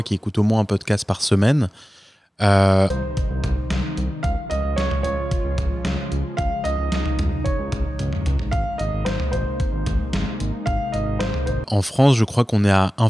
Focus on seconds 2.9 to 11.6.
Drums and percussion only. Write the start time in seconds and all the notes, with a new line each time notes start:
2.90 closed hi-hat
3.17 kick, closed hi-hat
3.44 kick, closed hi-hat, mid tom
3.70 snare, closed hi-hat
3.97 closed hi-hat
4.24 kick, closed hi-hat
4.51 closed hi-hat
4.78 snare, closed hi-hat
4.91 mid tom
5.04 closed hi-hat
5.31 kick, closed hi-hat
5.58 kick, closed hi-hat, mid tom
5.85 snare, closed hi-hat
6.12 closed hi-hat
6.38 kick, closed hi-hat
6.65 closed hi-hat
6.92 snare, closed hi-hat
7.06 mid tom
7.19 closed hi-hat, mid tom
7.46 kick, closed hi-hat
7.72 kick, closed hi-hat, mid tom
7.99 closed hi-hat, high tom
8.13 mid tom
8.26 closed hi-hat, mid tom
8.39 floor tom
8.53 kick, closed hi-hat
8.79 closed hi-hat
9.06 snare, closed hi-hat
9.20 mid tom
9.33 closed hi-hat
9.60 kick, closed hi-hat
9.86 kick, closed hi-hat, mid tom
10.13 snare, closed hi-hat
10.40 closed hi-hat
10.67 kick, closed hi-hat
10.94 closed hi-hat
11.20 snare, closed hi-hat
11.34 mid tom
11.47 closed hi-hat